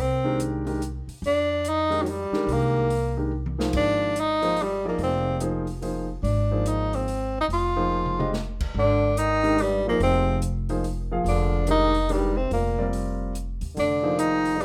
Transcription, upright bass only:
0, 0, Header, 1, 3, 480
1, 0, Start_track
1, 0, Tempo, 418118
1, 1413, Time_signature, 3, 2, 24, 8
1, 16816, End_track
2, 0, Start_track
2, 0, Title_t, "Upright bass"
2, 0, Program_c, 0, 32
2, 0, Note_on_c, 0, 36, 67
2, 1189, Note_off_c, 0, 36, 0
2, 1400, Note_on_c, 0, 41, 71
2, 2625, Note_off_c, 0, 41, 0
2, 2834, Note_on_c, 0, 36, 72
2, 4233, Note_off_c, 0, 36, 0
2, 4290, Note_on_c, 0, 32, 73
2, 5681, Note_off_c, 0, 32, 0
2, 5719, Note_on_c, 0, 29, 70
2, 7116, Note_off_c, 0, 29, 0
2, 7150, Note_on_c, 0, 32, 72
2, 8553, Note_off_c, 0, 32, 0
2, 8592, Note_on_c, 0, 29, 71
2, 9995, Note_off_c, 0, 29, 0
2, 10039, Note_on_c, 0, 32, 72
2, 11440, Note_off_c, 0, 32, 0
2, 11477, Note_on_c, 0, 29, 74
2, 12879, Note_off_c, 0, 29, 0
2, 12907, Note_on_c, 0, 29, 73
2, 14314, Note_off_c, 0, 29, 0
2, 14363, Note_on_c, 0, 29, 68
2, 15590, Note_off_c, 0, 29, 0
2, 15626, Note_on_c, 0, 39, 61
2, 15793, Note_off_c, 0, 39, 0
2, 15808, Note_on_c, 0, 29, 75
2, 16816, Note_off_c, 0, 29, 0
2, 16816, End_track
3, 0, Start_track
3, 0, Title_t, "Muted upright bass strokes"
3, 1232, Note_on_c, 9, 29, 36
3, 1347, Note_off_c, 9, 29, 0
3, 2657, Note_on_c, 9, 29, 34
3, 2772, Note_off_c, 9, 29, 0
3, 16816, End_track
0, 0, End_of_file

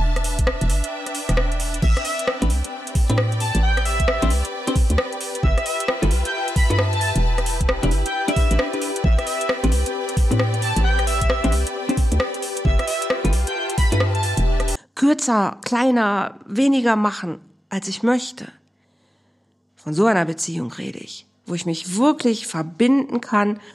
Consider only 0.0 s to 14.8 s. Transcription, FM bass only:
0, 0, Header, 1, 2, 480
1, 0, Start_track
1, 0, Key_signature, 0, "minor"
1, 0, Tempo, 451128
1, 21, Time_signature, 4, 2, 24, 8
1, 15700, End_track
2, 0, Start_track
2, 0, Title_t, "FM bass"
2, 0, Program_c, 0, 39
2, 0, Note_on_c, 0, 28, 102
2, 622, Note_off_c, 0, 28, 0
2, 653, Note_on_c, 0, 28, 97
2, 739, Note_on_c, 0, 31, 86
2, 755, Note_off_c, 0, 28, 0
2, 874, Note_off_c, 0, 31, 0
2, 1373, Note_on_c, 0, 28, 90
2, 1922, Note_off_c, 0, 28, 0
2, 1942, Note_on_c, 0, 33, 98
2, 2075, Note_off_c, 0, 33, 0
2, 2575, Note_on_c, 0, 33, 97
2, 2659, Note_on_c, 0, 36, 85
2, 2675, Note_off_c, 0, 33, 0
2, 2794, Note_off_c, 0, 36, 0
2, 3295, Note_on_c, 0, 45, 91
2, 3743, Note_off_c, 0, 45, 0
2, 3774, Note_on_c, 0, 33, 102
2, 4463, Note_off_c, 0, 33, 0
2, 4494, Note_on_c, 0, 33, 99
2, 4580, Note_on_c, 0, 36, 88
2, 4596, Note_off_c, 0, 33, 0
2, 4714, Note_off_c, 0, 36, 0
2, 5215, Note_on_c, 0, 38, 97
2, 5290, Note_off_c, 0, 38, 0
2, 5781, Note_on_c, 0, 31, 102
2, 5915, Note_off_c, 0, 31, 0
2, 6416, Note_on_c, 0, 31, 100
2, 6502, Note_on_c, 0, 35, 84
2, 6518, Note_off_c, 0, 31, 0
2, 6635, Note_off_c, 0, 35, 0
2, 7134, Note_on_c, 0, 43, 85
2, 7583, Note_off_c, 0, 43, 0
2, 7613, Note_on_c, 0, 28, 104
2, 8302, Note_off_c, 0, 28, 0
2, 8334, Note_on_c, 0, 28, 98
2, 8420, Note_on_c, 0, 31, 86
2, 8436, Note_off_c, 0, 28, 0
2, 8554, Note_off_c, 0, 31, 0
2, 9054, Note_on_c, 0, 33, 96
2, 9130, Note_off_c, 0, 33, 0
2, 9620, Note_on_c, 0, 33, 97
2, 9754, Note_off_c, 0, 33, 0
2, 10253, Note_on_c, 0, 33, 95
2, 10341, Note_on_c, 0, 36, 89
2, 10357, Note_off_c, 0, 33, 0
2, 10475, Note_off_c, 0, 36, 0
2, 10974, Note_on_c, 0, 45, 87
2, 11423, Note_off_c, 0, 45, 0
2, 11453, Note_on_c, 0, 33, 103
2, 12142, Note_off_c, 0, 33, 0
2, 12174, Note_on_c, 0, 33, 98
2, 12260, Note_on_c, 0, 36, 88
2, 12276, Note_off_c, 0, 33, 0
2, 12394, Note_off_c, 0, 36, 0
2, 12894, Note_on_c, 0, 38, 97
2, 12970, Note_off_c, 0, 38, 0
2, 13461, Note_on_c, 0, 31, 98
2, 13594, Note_off_c, 0, 31, 0
2, 14094, Note_on_c, 0, 31, 99
2, 14179, Note_on_c, 0, 35, 86
2, 14195, Note_off_c, 0, 31, 0
2, 14314, Note_off_c, 0, 35, 0
2, 14815, Note_on_c, 0, 43, 88
2, 15263, Note_off_c, 0, 43, 0
2, 15293, Note_on_c, 0, 28, 99
2, 15700, Note_off_c, 0, 28, 0
2, 15700, End_track
0, 0, End_of_file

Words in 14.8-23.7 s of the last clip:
kürzer, kleiner, weniger machen, als ich möchte Von so einer Beziehung rede ich, wo ich mich wirklich verbinden kann